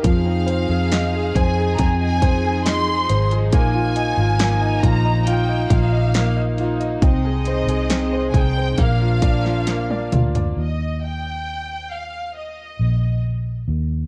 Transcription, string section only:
\new Staff \with { instrumentName = "String section" } { \time 4/4 \key bes \mixolydian \tempo 4 = 68 << { <ees' aes'>1 | bes1 | aes2 <bes d'>2 | r1 | } \\ { f1~ | f1 | c2 f2 | r1 | } >> }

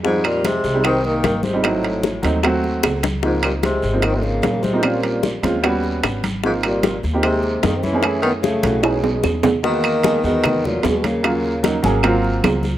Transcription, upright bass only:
\new Staff \with { instrumentName = "Upright bass" } { \clef bass \time 4/4 \key aes \major \tempo 4 = 150 f,4. c,4. aes,,4~ | aes,,4. ees,4. des,4~ | des,4. aes,,4. bes,,4~ | bes,,4. ees,4. aes,,4~ |
aes,,4. ees,4. ges,4~ | ges,4. ces,4. fes,4~ | fes,4. e,4. dis,4~ | dis,4. aes,,4. des,4 | }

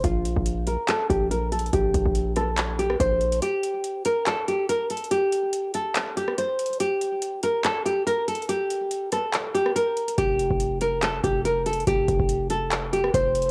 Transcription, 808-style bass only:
\new Staff \with { instrumentName = "808-style bass" } { \clef bass \time 4/4 \key f \mixolydian \tempo 4 = 142 bes,,8. bes,,4 r8. bes,,4. | bes,,8 bes,,16 bes,,2~ bes,,16 bes,,4 | r1 | r1 |
r1 | r1 | f,,8. f,,4.~ f,,16 f,,4. | f,,8 f,,16 f,,2~ f,,16 f,,4 | }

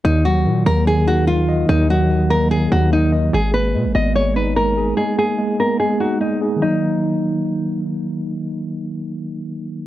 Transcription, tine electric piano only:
\new Staff \with { instrumentName = "Tine electric piano" } { \clef bass \time 4/4 \key ees \minor \tempo 4 = 146 ees8 ges8 ees8 bes8 ees8 ees'8 ees8 ees''8 | ees8 ges8 ees8 bes8 ees8 ees'8 ees8 ees''8 | aes8 bes8 aes8 ces'8 aes8 ees'8 aes8 aes'8 | aes8 bes8 aes8 ces'8 aes8 ees'8 aes8 aes'8 |
<ees ges bes ees'>1~ | <ees ges bes ees'>1 | }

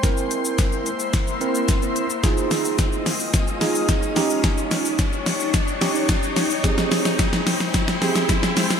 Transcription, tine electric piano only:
\new Staff \with { instrumentName = "Tine electric piano" } { \time 4/4 \key f \minor \tempo 4 = 109 <c' e' bes'>4. r4 <c' e' bes'>4 r8 | <ees' f' aes'>4. r4 <ees' f' aes'>4 <des' ees' g'>8~ | <des' ees' g'>4 r4. <des' ees' g'>4 r8 | <c' g' aes'>4. r4 <c' g' aes'>4 r8 | }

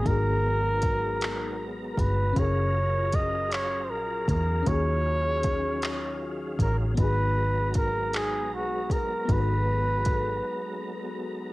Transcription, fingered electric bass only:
\new Staff \with { instrumentName = "Fingered electric bass" } { \clef bass \time 6/8 \key aes \mixolydian \tempo 4. = 52 aes,,2~ aes,,8 g,,8 | ges,,2 bes,,8 fes,8 | ees,2~ ees,8 a,,8 | aes,,2 ces,8 a,,8 |
aes,,4. r4. | }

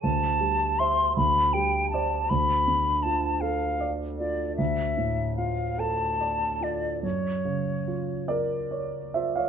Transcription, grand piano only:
\new Staff \with { instrumentName = "Grand piano" } { \time 6/8 \key d \mixolydian \tempo 4. = 51 << { r2. | r2. | r2. | r4. <ais' d''>4 <c'' e''>16 <cis'' eis''>16 | } \\ { d,8 g8 <c'' e''>8 d,8 g8 <c'' d''>8 | d,8 d8 f'8 a'8 d''8 f'8 | d,8 a,8 f'8 a'8 d''8 f'8 | fis,8 cis8 eis'4 cis''8 eis'8 | } >> }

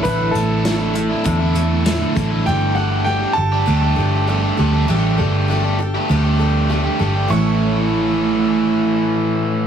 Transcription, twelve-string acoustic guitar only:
\new Staff \with { instrumentName = "Twelve-string acoustic guitar" } { \time 4/4 \key a \mixolydian \tempo 4 = 99 <a, d a d' e' a'>8 <a d' e' a'>8 <a d' e' a'>8 <a d' e' a'>8 <a, d a d' e' a'>8 <a d' e' a'>8 <a d' e' a'>8 <a d' e' a'>8 | <g d' g' a'>8 <d' g' a'>8 <g d' g' a'>8 <d' g' a'>8 <g d' g' a'>8 <d' g' a'>8 <g d' g' a'>8 <d' g' a'>8 | <g d' g' a'>8 <d' g' a'>8 <g d' g' a'>8 <d' g' a'>8 <g d' g' a'>8 <d' g' a'>8 <g d' g' a'>8 <d' g' a'>8 | <a, e a cis' e' a'>1 | }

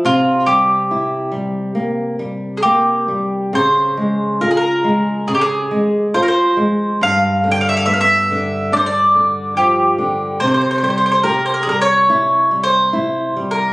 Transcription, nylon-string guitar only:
\new Staff \with { instrumentName = "Nylon-string guitar" } { \clef bass \time 4/4 \key c \phrygian \tempo 4 = 70 c8 g8 e'8 g8 bes8 g8 bes8 g8 | des8 aes8 f'8 aes8 des8 aes8 f'8 aes8 | g,8 d8 b8 d8 d'8 d8 f8 d8 | c8 g8 g'8 g8 e'8 g8 e'8 g8 | }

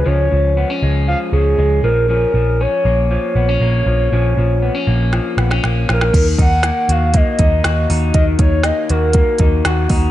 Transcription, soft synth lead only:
\new Staff \with { instrumentName = "Soft synth lead" } { \time 4/4 \key ees \minor \tempo 4 = 119 des''4. r8 f''8 aes'4 bes'8 | bes'4 des''4 des''2~ | des''2. r8 bes'8 | bes'8 ges''4 f''8 ees''2 |
ees''8 des''8 ees''8 bes'4. r4 | }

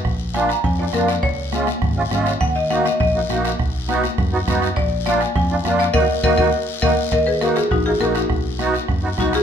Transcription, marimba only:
\new Staff \with { instrumentName = "Marimba" } { \time 4/4 \key ees \minor \tempo 4 = 204 r4 aes''8 bes''8 aes''8 d''8 bes'8 d''8 | des''2. r4 | ges''8 ees''8 ges''8 ees''8 ees''2~ | ees''4 r2. |
d''4 d''8 aes''8 aes''4. d''8 | <bes' ees'' ges''>8 r8 <bes' ees'' ges''>8 <bes' ees'' ges''>8 r4 <bes' ees'' ges''>8 r8 | <bes' ees''>8 <aes' ces''>8 <ges' bes'>8 <f' aes'>8 <ees' ges'>8 <f' aes'>8 <ges' bes'>8 <ees' ges'>8~ | <ees' ges'>4. r4. <dis' fis'>8 <f' aes'>8 | }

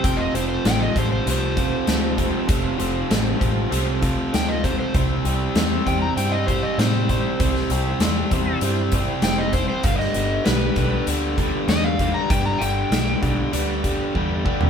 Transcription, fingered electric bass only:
\new Staff \with { instrumentName = "Fingered electric bass" } { \clef bass \time 4/4 \key c \major \tempo 4 = 98 f,,8 f,,8 a,,8 a,,8 c,4 d,4 | f,,8 f,,8 a,,8 a,,8 c,4 d,4 | c,8 c,8 e,8 e,8 g,4 a,4 | c,8 c,8 e,8 e,8 g,4 f,,4 |
g,,8 g,,8 b,,8 b,,8 d,4 e,4 | g,,8 g,,8 b,,8 b,,8 d,4 e,4 | }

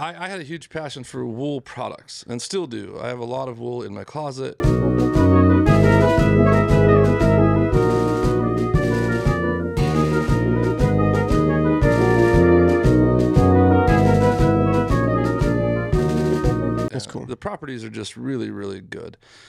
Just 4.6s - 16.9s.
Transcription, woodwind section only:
\new Staff \with { instrumentName = "Woodwind section" } { \time 6/8 \key ees \minor \tempo 4. = 117 << { dis''4. dis''4. | e''4. e''4. | e''2. | ees''2. |
d''4. d''4 r8 | ees''4. ees''4. | ees''4. ees''4. | d''2. |
dis''2. | e''4. e''4. | ees''4. d''4. | ees''2. | } \\ { fis'4. fis'4. | gis'4. gis'4. | gis'2. | ges'2 aes'4 |
bes'4. bes'4 r8 | bes'4. bes'4. | aes'4. aes'4. | aes'2. |
fis'2. | e'4. e'4. | ges'4. aes'4. | ges'2. | } >> }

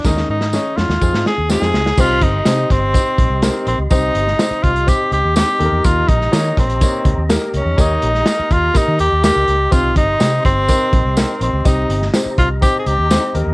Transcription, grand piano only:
<<
  \new Staff \with { instrumentName = "Grand piano" } { \time 4/4 \key c \phrygian \tempo 4 = 124 <des' ees' aes' bes'>8 r8 <des' ees' aes' des''>8 r8 <c' ees' f' aes'>8 r8 <c' ees' f' g'>8 r8 | <c' ees' g' c''>8 r8 <c' ees' g' c''>8 r8 <c' ees' g' c''>8 r8 <c' ees' g' bes'>8 r8 | <c' ees' g' c''>8 r8 <c' ees' g' c''>8 r8 <c' ees' g' c''>8 r8 <c' ees' g' c''>8 <bes ees' g' a' bes'>8~ | <bes ees' g' a' bes'>8 r8 <bes ees' g' des''>8 r8 <bes ees' g' des''>8 r8 <bes ees' g' bes'>8 r8 |
<bes ees' g' des''>8 r8 <bes ees' g' bes'>8 r8 <bes ees' g' bes'>8 r8 <bes ees' g' bes'>8 r8 | <c' ees' g' c''>8 r8 <c' ees' g' c''>8 r8 <c' ees' g' bes'>8 r8 <c' ees' g' bes'>8 r8 | <c' ees' g' ees''>8 r8 <c' ees' g' c''>8 r8 <c' ees' g' c''>8 r8 <c' ees' g' c''>8 <bes ees' g' bes'>8 | }
  \new Staff \with { instrumentName = "Grand piano" } { \clef bass \time 4/4 \key c \phrygian ees4. r2 r8 | c4. r2 r8 | c4. r2 ees8~ | ees4 r2 r8 ees8~ |
ees4 r2. | c4. r2 r8 | c4. r2 ees8 | }
>>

